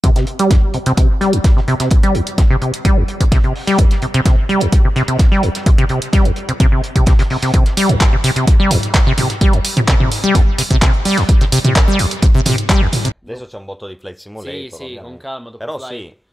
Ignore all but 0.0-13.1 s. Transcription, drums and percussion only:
0.04 kick loud
0.04 closed hi-hat medium
0.16 snare medium
0.16 closed hi-hat soft
0.27 closed hi-hat medium
0.39 closed hi-hat medium
0.51 kick loud
0.51 snare loud
0.51 closed hi-hat medium
0.74 closed hi-hat medium
0.86 closed hi-hat soft
0.97 kick loud
0.97 closed hi-hat medium
1.21 snare soft
1.21 closed hi-hat medium
1.33 closed hi-hat soft
1.44 kick loud
1.44 snare loud
1.44 closed hi-hat medium
1.57 snare soft
1.68 closed hi-hat medium
1.80 snare soft
1.80 closed hi-hat medium
1.91 kick loud
1.91 closed hi-hat medium
2.03 closed hi-hat soft
2.15 closed hi-hat medium
2.27 closed hi-hat medium
2.38 kick loud
2.38 snare loud
2.38 closed hi-hat medium
2.62 closed hi-hat medium
2.74 closed hi-hat medium
2.85 kick loud
2.85 closed hi-hat medium
3.08 closed hi-hat medium
3.21 kick medium
3.21 closed hi-hat medium
3.32 kick loud
3.32 snare loud
3.32 closed hi-hat medium
3.44 closed hi-hat soft
3.56 open hi-hat medium
3.67 snare soft
3.67 closed hi-hat medium
3.78 kick loud
3.78 closed hi-hat medium
3.91 snare medium
3.91 closed hi-hat soft
4.02 closed hi-hat medium
4.14 closed hi-hat soft
4.25 kick loud
4.25 snare loud
4.25 closed hi-hat medium
4.49 closed hi-hat medium
4.61 closed hi-hat soft
4.72 kick loud
4.72 closed hi-hat medium
4.96 snare soft
4.96 closed hi-hat medium
5.08 closed hi-hat soft
5.19 kick loud
5.19 snare loud
5.19 closed hi-hat medium
5.32 snare soft
5.43 closed hi-hat medium
5.55 snare medium
5.55 closed hi-hat soft
5.66 kick loud
5.66 closed hi-hat medium
5.78 closed hi-hat soft
5.89 closed hi-hat medium
6.02 closed hi-hat soft
6.13 kick loud
6.13 snare loud
6.13 closed hi-hat medium
6.25 closed hi-hat soft
6.36 closed hi-hat medium
6.49 closed hi-hat soft
6.60 kick loud
6.60 closed hi-hat medium
6.84 closed hi-hat medium
6.96 kick medium
6.96 closed hi-hat soft
7.06 kick loud
7.06 snare loud
7.06 closed hi-hat medium
7.19 snare loud
7.19 closed hi-hat medium
7.30 open hi-hat medium
7.42 snare soft
7.42 closed hi-hat soft
7.54 kick loud
7.54 closed hi-hat medium
7.66 snare medium
7.66 closed hi-hat soft
7.77 closed hi-hat medium
7.77 open hi-hat loud
7.89 closed hi-hat soft
7.89 mid tom medium
8.01 kick loud
8.01 snare loud
8.01 clap loud
8.01 closed hi-hat medium
8.24 closed hi-hat medium
8.24 open hi-hat medium
8.36 closed hi-hat medium
8.36 closed hi-hat soft
8.47 kick loud
8.47 closed hi-hat medium
8.71 snare soft
8.71 closed hi-hat medium
8.71 mid tom medium
8.71 open hi-hat loud
8.83 closed hi-hat soft
8.94 kick loud
8.94 snare loud
8.94 clap loud
8.94 closed hi-hat medium
9.06 snare soft
9.18 closed hi-hat medium
9.18 mid tom medium
9.18 open hi-hat medium
9.30 snare medium
9.30 closed hi-hat soft
9.41 kick loud
9.41 closed hi-hat medium
9.53 closed hi-hat soft
9.65 closed hi-hat medium
9.65 open hi-hat loud
9.77 closed hi-hat medium
9.77 mid tom loud
9.87 kick loud
9.87 snare loud
9.87 clap loud
9.87 closed hi-hat medium
10.00 mid tom medium
10.12 closed hi-hat medium
10.12 open hi-hat medium
10.24 closed hi-hat medium
10.35 kick loud
10.35 closed hi-hat medium
10.58 closed hi-hat medium
10.58 open hi-hat loud
10.71 kick medium
10.71 closed hi-hat medium
10.81 kick loud
10.81 snare loud
10.81 clap loud
10.81 closed hi-hat medium
10.94 closed hi-hat soft
11.05 open hi-hat medium
11.17 snare medium
11.17 closed hi-hat medium
11.29 kick loud
11.29 closed hi-hat medium
11.41 snare medium
11.41 closed hi-hat soft
11.52 closed hi-hat medium
11.52 open hi-hat loud
11.65 closed hi-hat medium
11.65 mid tom medium
11.75 kick loud
11.75 snare loud
11.75 clap loud
11.75 closed hi-hat medium
11.99 closed hi-hat medium
11.99 open hi-hat medium
12.11 closed hi-hat soft
12.11 closed hi-hat medium
12.22 kick loud
12.22 closed hi-hat medium
12.46 snare loud
12.46 closed hi-hat medium
12.46 mid tom medium
12.46 open hi-hat loud
12.58 closed hi-hat medium
12.69 kick loud
12.69 snare loud
12.69 clap loud
12.69 closed hi-hat medium
12.82 snare soft
12.93 closed hi-hat medium
12.93 mid tom medium
12.93 open hi-hat medium
13.05 closed hi-hat medium

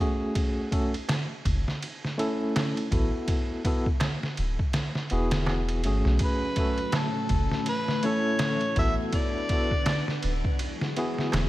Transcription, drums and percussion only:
0.35 kick loud
0.35 ride medium
0.72 kick loud
0.72 ride medium
0.94 ride soft
1.09 snare loud
1.09 ride medium
1.09 darbuka tek medium
1.45 kick medium
1.45 ride medium
1.68 snare soft
1.83 ride medium
2.05 snare soft
2.19 ride medium
2.56 snare loud
2.56 ride medium
2.56 darbuka tek medium
2.77 ride soft
2.92 kick medium
2.92 ride medium
3.28 kick loud
3.28 ride medium
3.65 kick loud
3.65 ride medium
3.86 kick medium
4.00 snare loud
4.00 ride medium
4.00 darbuka tek medium
4.23 snare soft
4.37 ride medium
4.59 kick medium
4.73 snare loud
4.73 ride medium
4.95 snare soft
5.10 ride medium
5.31 snare loud
5.31 ride medium
5.47 snare soft
5.47 darbuka tek medium
5.69 ride medium
5.84 ride medium
6.05 snare soft
6.19 kick loud
6.19 ride medium
6.56 kick medium
6.56 ride medium
6.78 ride soft
6.92 snare loud
6.92 ride medium
6.92 darbuka tek medium
7.29 kick medium
7.29 ride medium
7.51 snare soft
7.66 ride medium
7.88 snare soft
8.03 ride medium
8.39 snare loud
8.39 ride medium
8.39 darbuka tek medium
8.61 ride soft
8.76 kick medium
8.76 ride medium
9.13 kick loud
9.13 ride medium
9.49 kick loud
9.49 ride medium
9.71 kick medium
9.86 snare loud
9.86 ride medium
9.86 darbuka tek medium
10.08 snare soft
10.23 ride medium
10.45 kick medium
10.59 ride medium
10.81 snare soft
10.96 ride medium
11.18 snare soft
11.32 snare loud
11.32 ride medium
11.32 darbuka tek medium

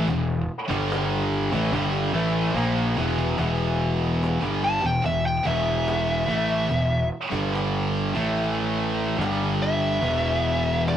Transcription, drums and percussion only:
0.08 cajon bass medium
0.70 cajon bass loud
0.92 cajon slap loud
1.52 cajon bass loud
1.73 cajon bass loud
2.57 cajon slap medium
2.97 cajon bass medium
3.18 cajon bass medium
3.38 cajon bass loud
4.23 cajon slap loud
4.42 cajon bass loud
5.04 cajon bass medium
5.45 cajon bass loud
5.88 cajon slap loud
6.28 cajon bass loud
6.69 cajon bass loud
7.32 cajon bass loud
7.55 cajon slap loud
8.15 cajon bass medium
9.22 cajon slap loud
10.02 cajon bass loud
10.88 cajon slap loud

